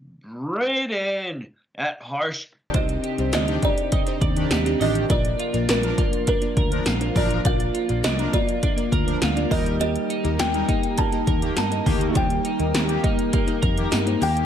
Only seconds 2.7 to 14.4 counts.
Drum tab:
HH |xxxxxxxxxxxxxxox|xxxxxxxxxxxxxxox|xxxxxxxxxxxxxxox|xxxxxxxxxxxxxxox|
TB |----x-------x---|----x-------x---|----x-------x---|----x-------x---|
SD |----o-------o---|----o-------o---|----o-------o---|----o-------o---|
BD |o-----o-o-o-----|o-----o-o-o---o-|o-----o-o-o---o-|------o-o-o---o-|

HH |xxxxxxxxxxxxxxox|
TB |----x-------x---|
SD |----o-------o---|
BD |o-----o-o-o-----|